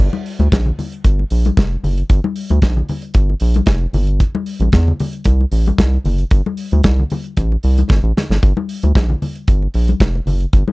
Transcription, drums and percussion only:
0.00 muted conga soft
0.13 high conga medium
0.26 open hi-hat medium
0.40 closed hi-hat soft
0.40 high conga medium
0.52 kick loud
0.52 snare loud
0.52 closed hi-hat medium
0.52 muted conga soft
0.66 muted conga soft
0.66 low conga medium
0.79 open hi-hat medium
0.79 high conga medium
0.79 low conga medium
0.92 closed hi-hat soft
1.04 kick medium
1.04 closed hi-hat medium
1.04 muted conga soft
1.19 muted conga soft
1.30 open hi-hat medium
1.45 closed hi-hat soft
1.45 high conga medium
1.57 kick loud
1.57 snare loud
1.57 closed hi-hat medium
1.84 open hi-hat medium
1.84 low conga medium
1.98 closed hi-hat soft
2.09 kick loud
2.09 closed hi-hat medium
2.09 muted conga soft
2.24 high conga medium
2.36 open hi-hat medium
2.49 closed hi-hat soft
2.49 high conga medium
2.62 kick loud
2.62 snare loud
2.62 closed hi-hat medium
2.62 muted conga soft
2.77 low conga medium
2.89 open hi-hat medium
2.89 high conga medium
2.89 low conga medium
3.02 closed hi-hat soft
3.14 kick loud
3.14 closed hi-hat medium
3.30 muted conga soft
3.40 open hi-hat medium
3.54 closed hi-hat soft
3.54 high conga medium
3.66 kick loud
3.66 snare loud
3.66 closed hi-hat medium
3.66 muted conga soft
3.94 open hi-hat medium
3.94 low conga medium
4.07 closed hi-hat soft
4.20 kick loud
4.20 closed hi-hat medium
4.20 muted conga soft
4.35 muted conga soft
4.35 high conga medium
4.46 open hi-hat medium
4.60 closed hi-hat soft
4.60 high conga medium
4.72 kick loud
4.72 snare loud
4.72 closed hi-hat medium
4.72 muted conga soft
4.88 muted conga soft
4.88 low conga medium
5.00 open hi-hat medium
5.00 high conga medium
5.00 low conga medium
5.13 closed hi-hat soft
5.24 kick loud
5.24 closed hi-hat medium
5.24 muted conga soft
5.41 muted conga soft
5.52 open hi-hat medium
5.66 closed hi-hat soft
5.66 high conga medium
5.78 kick loud
5.78 snare loud
5.78 closed hi-hat medium
5.78 muted conga soft
5.94 muted conga soft
6.05 open hi-hat medium
6.05 low conga medium
6.18 closed hi-hat soft
6.31 kick loud
6.31 closed hi-hat medium
6.31 muted conga soft
6.46 high conga medium
6.57 open hi-hat medium
6.71 closed hi-hat soft
6.71 high conga medium
6.83 kick loud
6.83 snare loud
6.83 closed hi-hat medium
6.83 muted conga soft
6.99 low conga medium
7.10 open hi-hat medium
7.10 high conga medium
7.10 low conga medium
7.24 closed hi-hat soft
7.37 kick medium
7.37 closed hi-hat medium
7.52 muted conga soft
7.63 open hi-hat medium
7.78 closed hi-hat soft
7.78 high conga medium
7.90 kick loud
7.90 snare medium
8.05 muted conga soft
8.17 snare medium
8.17 low conga medium
8.31 snare medium
8.43 kick loud
8.43 closed hi-hat medium
8.43 muted conga soft
8.57 high conga medium
8.69 open hi-hat medium
8.83 closed hi-hat soft
8.83 high conga medium
8.95 kick loud
8.95 snare loud
8.95 closed hi-hat medium
8.95 muted conga soft
9.10 low conga medium
9.22 open hi-hat medium
9.22 high conga soft
9.22 low conga medium
9.36 closed hi-hat soft
9.48 kick loud
9.48 closed hi-hat medium
9.48 muted conga soft
9.62 muted conga soft
9.74 open hi-hat medium
9.88 closed hi-hat soft
9.88 high conga medium
10.00 kick loud
10.00 snare loud
10.00 closed hi-hat medium
10.00 muted conga soft
10.15 muted conga soft
10.27 open hi-hat medium
10.27 low conga medium
10.41 closed hi-hat soft
10.53 kick loud
10.53 closed hi-hat medium
10.53 muted conga soft
10.68 high conga medium

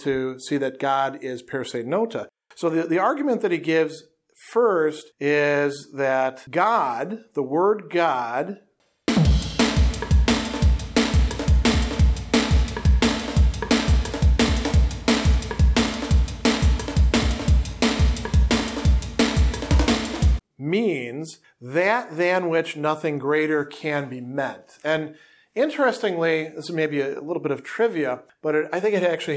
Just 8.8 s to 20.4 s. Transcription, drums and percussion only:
9.08 snare medium
9.17 mid tom medium
9.25 kick loud
9.25 closed hi-hat medium
9.25 crash loud
9.42 closed hi-hat medium
9.59 snare loud
9.59 closed hi-hat medium
9.68 snare soft
9.77 kick loud
9.77 closed hi-hat medium
9.77 open hi-hat medium
9.85 closed hi-hat soft
9.94 closed hi-hat medium
9.94 closed hi-hat loud
10.02 cross-stick soft
10.11 kick loud
10.11 closed hi-hat medium
10.28 snare loud
10.28 closed hi-hat medium
10.28 closed hi-hat loud
10.37 cross-stick soft
10.37 snare medium
10.45 closed hi-hat medium
10.54 snare soft
10.62 kick loud
10.62 closed hi-hat medium
10.79 closed hi-hat medium
10.96 snare loud
10.96 closed hi-hat medium
11.05 cross-stick soft
11.05 snare soft
11.14 kick loud
11.14 closed hi-hat medium
11.14 open hi-hat medium
11.31 cross-stick soft
11.31 closed hi-hat medium
11.39 snare soft
11.48 kick loud
11.48 closed hi-hat medium
11.65 snare loud
11.65 closed hi-hat medium
11.65 closed hi-hat loud
11.74 kick medium
11.82 closed hi-hat medium
11.91 snare soft
11.99 kick loud
11.99 closed hi-hat medium
12.16 closed hi-hat medium
12.34 snare loud
12.34 closed hi-hat medium
12.42 snare soft
12.51 kick loud
12.51 closed hi-hat medium
12.51 open hi-hat medium
12.59 closed hi-hat soft
12.68 closed hi-hat medium
12.77 cross-stick soft
12.85 kick loud
12.85 closed hi-hat medium
13.02 snare loud
13.02 closed hi-hat medium
13.11 cross-stick soft
13.11 snare medium
13.19 closed hi-hat medium
13.28 snare soft
13.37 kick loud
13.37 closed hi-hat medium
13.54 closed hi-hat medium
13.62 cross-stick medium
13.71 snare loud
13.71 closed hi-hat medium
13.79 cross-stick soft
13.79 snare soft
13.88 kick loud
13.88 closed hi-hat medium
13.88 open hi-hat medium
14.05 cross-stick soft
14.05 closed hi-hat medium
14.14 snare soft
14.22 kick loud
14.22 closed hi-hat medium
14.39 snare loud
14.39 closed hi-hat medium
14.48 kick medium
14.48 snare soft
14.57 closed hi-hat medium
14.57 open hi-hat medium
14.65 snare loud
14.65 closed hi-hat medium
14.74 kick loud
14.74 closed hi-hat medium
14.91 closed hi-hat medium
15.08 snare loud
15.08 closed hi-hat medium
15.17 snare soft
15.25 kick loud
15.25 closed hi-hat medium
15.25 open hi-hat medium
15.34 closed hi-hat soft
15.42 closed hi-hat medium
15.51 cross-stick soft
15.59 kick loud
15.59 closed hi-hat medium
15.76 snare loud
15.76 closed hi-hat medium
15.85 cross-stick soft
15.85 snare medium
15.94 closed hi-hat medium
16.02 snare soft
16.11 kick loud
16.11 closed hi-hat medium
16.28 closed hi-hat medium
16.45 snare loud
16.45 closed hi-hat medium
16.54 cross-stick soft
16.54 snare soft
16.62 kick loud
16.62 closed hi-hat medium
16.62 open hi-hat medium
16.79 cross-stick soft
16.79 closed hi-hat medium
16.88 snare soft
16.97 kick loud
16.97 closed hi-hat medium
17.14 snare loud
17.14 closed hi-hat medium
17.22 kick medium
17.31 closed hi-hat medium
17.39 snare soft
17.48 kick loud
17.48 closed hi-hat medium
17.65 closed hi-hat medium
17.82 snare loud
17.82 closed hi-hat medium
17.91 snare soft
17.99 kick loud
17.99 closed hi-hat medium
17.99 open hi-hat medium
18.08 closed hi-hat soft
18.16 closed hi-hat medium
18.16 closed hi-hat loud
18.25 cross-stick soft
18.34 kick loud
18.34 closed hi-hat medium
18.51 snare loud
18.51 closed hi-hat medium
18.59 cross-stick soft
18.59 snare medium
18.68 closed hi-hat medium
18.77 snare soft
18.85 kick loud
18.85 closed hi-hat medium
18.85 closed hi-hat loud
19.02 closed hi-hat medium
19.19 snare loud
19.19 closed hi-hat medium
19.19 closed hi-hat loud
19.28 cross-stick soft
19.28 snare soft
19.36 kick loud
19.36 closed hi-hat medium
19.36 open hi-hat medium
19.54 cross-stick soft
19.54 closed hi-hat medium
19.54 closed hi-hat loud
19.62 snare soft
19.71 kick loud
19.71 snare loud
19.71 closed hi-hat medium
19.79 snare loud
19.79 closed hi-hat medium
19.88 snare loud
19.88 closed hi-hat medium
19.88 closed hi-hat loud
20.05 closed hi-hat medium
20.14 snare soft
20.22 kick loud
20.22 closed hi-hat medium
20.22 closed hi-hat loud

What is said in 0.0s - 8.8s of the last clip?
to see that God is per se nota. So the, the argument that he gives first is that God, the word God,